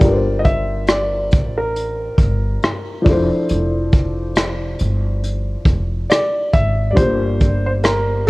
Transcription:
0.00 1.34 G1 medium
0.00 3.00 G3 medium
0.00 3.01 D4 medium
0.00 3.02 F4 medium
0.00 3.03 G4 medium
0.00 0.42 D5 loud
0.00 0.25 G5 medium
0.00 kick loud
0.00 closed hi-hat medium
0.05 3.04 A#4 medium
0.05 0.12 B4 medium
0.13 3.08 C5 medium
0.39 0.45 D#5 medium
0.44 0.85 E5 loud
0.44 kick medium
0.44 closed hi-hat medium
0.87 1.53 D5 medium
0.87 cross-stick loud
0.87 closed hi-hat medium
1.31 2.07 A1 medium
1.31 kick loud
1.31 closed hi-hat medium
1.58 3.02 A#4 medium
1.76 closed hi-hat medium
2.18 2.56 G1 medium
2.18 kick medium
2.18 closed hi-hat medium
2.62 cross-stick loud
2.62 closed hi-hat medium
3.02 6.48 F3 medium
3.02 6.49 D4 medium
3.02 open hi-hat soft
3.06 3.28 F1 loud
3.06 6.50 E4 medium
3.06 6.51 A4 medium
3.06 kick loud
3.11 6.52 C5 medium
3.49 4.76 F1 medium
3.49 closed hi-hat medium
3.92 kick medium
3.92 closed hi-hat medium
4.35 cross-stick loud
4.35 closed hi-hat medium
4.79 5.54 G1 medium
4.79 closed hi-hat medium
5.24 closed hi-hat medium
5.66 6.03 F1 medium
5.66 kick medium
5.66 closed hi-hat medium
6.10 6.55 D5 loud
6.10 cross-stick loud
6.10 closed hi-hat medium
6.53 6.91 G#1 medium
6.53 6.92 E5 loud
6.53 kick medium
6.53 closed hi-hat medium
6.91 8.29 G3 medium
6.91 8.29 D4 medium
6.91 6.97 D5 medium
6.96 8.29 G1 loud
6.96 8.29 A#3 medium
6.96 8.29 F4 medium
6.96 8.29 G4 medium
6.96 7.65 C5 loud
6.96 kick loud
6.96 closed hi-hat medium
7.02 8.29 C5 medium
7.40 kick medium
7.40 closed hi-hat medium
7.66 7.71 C5 medium
7.83 8.29 A#4 medium
7.83 cross-stick loud
7.83 closed hi-hat medium

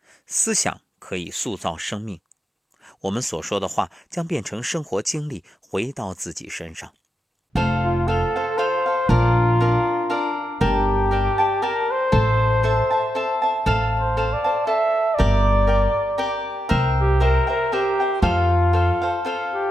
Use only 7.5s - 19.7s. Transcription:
7.55 8.22 F1 medium
7.55 8.07 F4 medium
7.55 8.07 A4 medium
7.55 8.07 C5 medium
7.55 8.09 F5 medium
7.84 8.09 F4 medium
8.08 8.35 F4 soft
8.08 8.60 A4 medium
8.08 8.35 A4 soft
8.08 8.35 C5 medium
8.08 8.35 F5 soft
8.36 8.57 A4 soft
8.36 8.58 C5 soft
8.36 8.58 F5 soft
8.58 8.85 F4 soft
8.58 8.86 A4 soft
8.58 9.11 C5 medium
8.58 8.86 C5 soft
8.58 8.85 F5 medium
8.86 9.09 A4 soft
8.86 9.09 C5 soft
8.86 9.09 F5 soft
9.09 9.75 A#1 medium
9.09 9.60 D4 medium
9.09 10.38 F4 medium
9.09 9.60 A#4 medium
9.09 9.62 D5 medium
9.09 9.60 F5 medium
9.60 10.09 D4 soft
9.60 10.09 A#4 medium
9.60 10.11 D5 medium
9.60 10.09 F5 soft
10.10 10.60 D4 medium
10.10 10.60 A#4 medium
10.10 10.60 D5 medium
10.10 10.60 F5 medium
10.61 11.27 G1 medium
10.61 11.65 G4 medium
10.61 11.10 A#4 medium
10.61 11.10 D5 medium
10.61 11.11 G5 medium
10.61 11.13 A5 medium
11.11 11.39 A#4 soft
11.11 11.39 D5 soft
11.11 11.38 G5 soft
11.11 11.37 A5 medium
11.38 11.61 D5 soft
11.38 11.62 G5 soft
11.38 11.62 A5 soft
11.62 12.12 A#4 soft
11.62 11.93 A#4 medium
11.62 12.12 D5 medium
11.62 12.12 G5 medium
11.62 12.12 A5 medium
11.91 13.44 C5 medium
12.12 12.79 A1 medium
12.12 12.63 A4 medium
12.12 12.63 C5 medium
12.12 12.63 E5 medium
12.12 12.64 A5 medium
12.63 12.92 A4 medium
12.63 12.91 C5 soft
12.63 12.90 E5 medium
12.63 12.89 A5 medium
12.91 13.14 C5 soft
12.91 13.15 E5 soft
12.91 13.14 A5 soft
13.15 13.43 A4 soft
13.15 13.42 C5 soft
13.15 13.42 E5 medium
13.15 13.41 A5 medium
13.42 13.65 C5 soft
13.42 13.66 E5 soft
13.42 13.66 A5 soft
13.66 14.33 A1 medium
13.66 14.16 A4 medium
13.66 14.16 C5 medium
13.66 14.16 F5 medium
13.66 14.17 A5 medium
14.00 14.34 C5 medium
14.17 14.45 A4 soft
14.17 14.45 C5 soft
14.17 14.43 F5 soft
14.17 14.43 A5 soft
14.33 14.66 D5 medium
14.44 14.66 C5 soft
14.44 14.68 F5 soft
14.44 14.68 A5 soft
14.66 15.18 A4 medium
14.66 15.18 C5 medium
14.66 15.16 E5 medium
14.66 15.19 A5 soft
15.15 15.68 G4 medium
15.15 15.67 A#4 medium
15.15 16.46 D5 medium
15.20 15.85 G1 medium
15.20 15.68 D5 medium
15.20 15.68 G5 medium
15.67 16.18 G4 soft
15.67 16.17 A#4 soft
15.67 16.18 D5 soft
15.67 16.19 G5 soft
16.18 16.69 G4 medium
16.18 16.68 A#4 medium
16.18 16.70 D5 medium
16.18 16.69 G5 medium
16.69 17.37 C2 medium
16.69 17.19 A#4 medium
16.69 17.20 C5 medium
16.69 17.20 E5 medium
16.69 17.21 G5 medium
17.01 17.21 G4 medium
17.20 17.49 A#4 medium
17.20 17.48 A#4 medium
17.20 17.48 C5 medium
17.20 17.47 E5 soft
17.20 17.46 G5 medium
17.47 17.75 A#4 medium
17.47 17.72 C5 soft
17.47 17.72 E5 soft
17.47 17.71 G5 soft
17.72 18.21 G4 medium
17.72 18.00 A#4 medium
17.72 18.00 C5 medium
17.72 18.00 E5 medium
17.72 17.99 G5 medium
18.00 18.21 C5 soft
18.00 18.22 E5 soft
18.00 18.23 G5 soft
18.22 18.89 F2 medium
18.22 19.21 F4 medium
18.22 18.73 F4 medium
18.22 18.73 A4 medium
18.22 18.74 C5 medium
18.22 18.74 F5 medium
18.73 19.02 F4 soft
18.73 19.02 A4 soft
18.73 19.02 C5 soft
18.73 19.00 F5 soft
19.02 19.25 A4 soft
19.02 19.25 C5 soft
19.02 19.25 F5 soft
19.25 19.70 F4 medium
19.25 19.70 A4 medium
19.25 19.70 C5 medium
19.25 19.70 F5 medium
19.54 19.70 G4 medium

